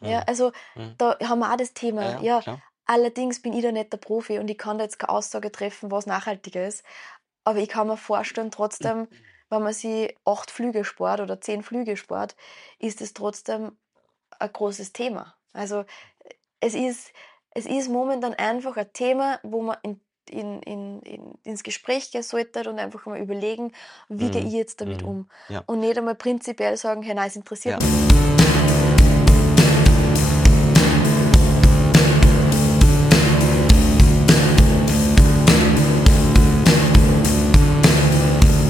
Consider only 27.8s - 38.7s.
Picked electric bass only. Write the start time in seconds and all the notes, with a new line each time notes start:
27.83 D2
28.10 D3
28.41 D2
28.99 D2
29.27 D2
29.59 D2
29.86 D2
30.18 D2
30.46 D2
30.76 D2
31.04 D2
31.33 D2
31.94 D2
32.23 D2
32.53 D2
32.82 D3
33.12 D2
33.69 D2
34.00 D2
34.29 D2
34.59 D2
34.89 D2
35.17 D2
35.49 D2
35.78 D2
36.06 D2
36.66 D2
36.95 D2
37.25 D2
37.54 D3
37.84 D2
38.42 D2